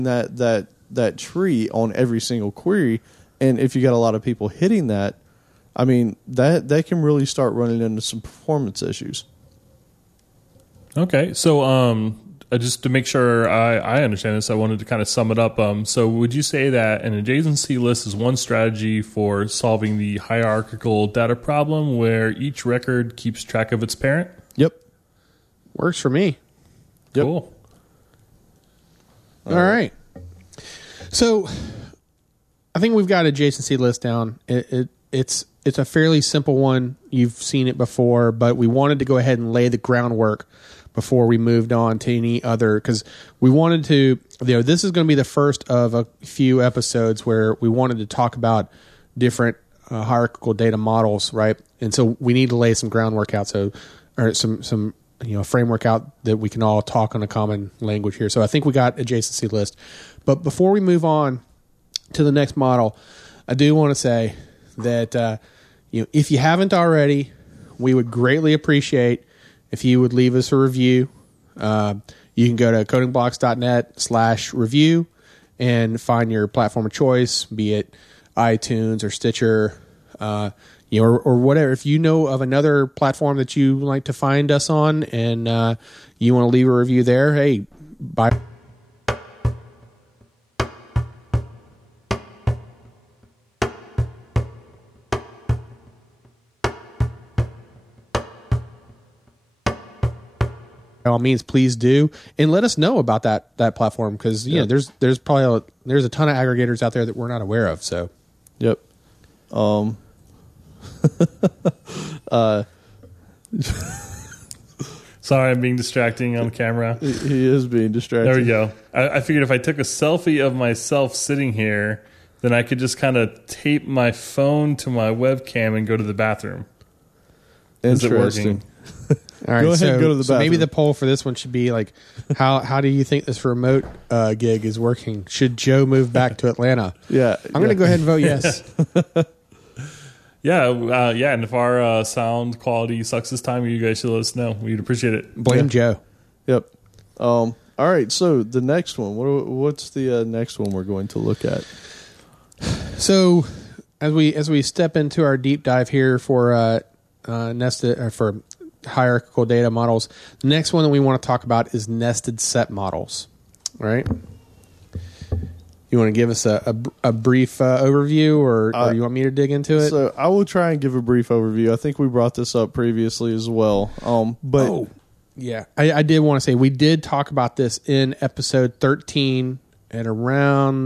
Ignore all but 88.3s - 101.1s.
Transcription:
88.31 cajon bass
88.69 cajon slap
89.08 cajon slap
89.45 cajon bass
89.83 cajon slap
90.21 cajon slap
90.60 cajon slap
90.96 cajon bass
91.34 cajon bass
91.72 cajon slap
92.11 cajon slap
92.47 cajon bass
92.85 cajon slap
93.23 cajon slap
93.62 cajon slap
93.98 cajon bass
94.36 cajon bass
94.73 cajon slap
94.95 cajon slap
95.12 cajon slap
95.49 cajon bass
95.71 cajon slap
95.87 cajon slap
96.25 cajon slap
96.64 cajon slap
97.00 cajon bass
97.38 cajon bass
97.76 cajon slap
97.98 cajon slap
98.15 cajon slap
98.52 cajon bass
98.89 cajon slap
99.27 cajon slap
99.66 cajon slap
100.03 cajon bass
100.41 cajon bass
100.79 cajon slap
101.01 cajon slap

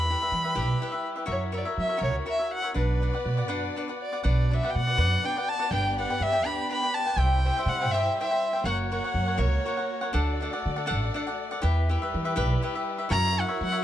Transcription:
Already playing: E2 G3 E4 B4 E5 B5
0.10 E4 G4 B4 E5
0.22 G4 B4 E5
0.32 E3
0.44 G4 B4 E5
0.55 B1 E4 G4 B4 E5
0.82 E4 G4 B4 E5
0.92 G4 B4 E5
1.16 G4 B4 E5
1.26 F#2 F#4 A#4 C#5 E5
1.32 C#5
1.52 F#4 A#4 C#5 E5
1.57 D5
1.65 A#4 C#5 E5
1.78 F#3 E5
1.88 A#4 C#5 E5
1.97 F#4 A#4 C#5 E5
2.01 C#2 C#5
2.26 F#4 A#4 C#5 E5
2.30 E5
2.39 A#4 C#5 E5
2.53 F#5
2.62 A#4 C#5 E5
2.74 B1 B3 D4 F#4 B4 D5 F#5
3.02 D4 B4 D5 F#5
3.13 B4 D5 F#5
3.26 B2
3.37 B4 D5 F#5
3.48 F#2 D4 B4 D5 F#5
3.76 D4 B4 D5 F#5
3.88 B4 D5 F#5
4.02 D5
4.13 B4 D5 F#5
4.23 B1 B3 D4 F#4 B4 D5 F#5
4.51 D4 B4 D5 E5 F#5
4.63 B4 D5 F#5
4.70 G5
4.75 B2 F#5
4.87 B4 D5 F#5
4.97 F#2 D4 B4 D5 F#5
5.24 D4 B4 D5 F#5 G5
5.37 B4 D5 F#5
5.49 A5
5.59 B4 D5 F#5
5.70 G1 D4 G4 B4 G5
5.98 D4 G4 B4 F#5 G5
6.10 G4 B4 G5
6.20 G2 E5
6.33 G4 B4 G5
6.43 D2 D4 G4 B4 G5 B5
6.70 D4 G4 B4 G5 B5
6.82 G4 B4 G5
6.94 A5
7.06 G4 B4 G5
7.17 C2 G3 E4 G4 C5 E5 G5
7.45 G4 C5 E5 G5
7.56 C5 E5 G5
7.66 C3 F#5
7.81 C5 E5 G5
7.89 G2 G4 E5
7.94 C5 E5 G5
8.20 G4 C5 E5 G5
8.31 C5 E5 G5
8.53 C5 E5 G5
8.62 F#1 A#3 F#4 A#4 C#5 F#5
8.92 F#4 A#4 C#5 F#5
9.04 A#4 C#5 F#5
9.14 F#2
9.26 A#4 C#5 F#5
9.37 C#2 F#4 A#4 C#5 F#5
9.65 F#4 A#4 C#5 F#5
9.77 A#4 C#5 F#5
10.01 A#4 C#5 F#5
10.12 D2 A3 D4 A4 D5 F#5
10.41 D4 A4 D5 F#5
10.53 A4 D5 F#5
10.66 D3
10.76 A4 D5 F#5
10.86 D4 A4 D5 F#5
10.91 A1
11.14 D4 A4 D5 F#5
11.27 A4 D5 F#5
11.51 A4 D5 F#5
11.62 E2 G3 E4 G4 B4 E5
11.89 E4 G4 B4 E5
12.02 G4 B4 E5
12.14 E3
12.25 G4 B4 E5
12.36 B1 E4 G4 B4 E5
12.62 E4 G4 B4 E5
12.75 G4 B4 E5
12.98 G4 B4 E5
13.09 F#2 F#4 A#4 C#5 E5 A#5
13.37 F#4 A#4 C#5 E5 F#5
13.48 A#4 C#5 E5
13.61 F#3 F#5
13.72 A#4 C#5 E5
13.77 F#5

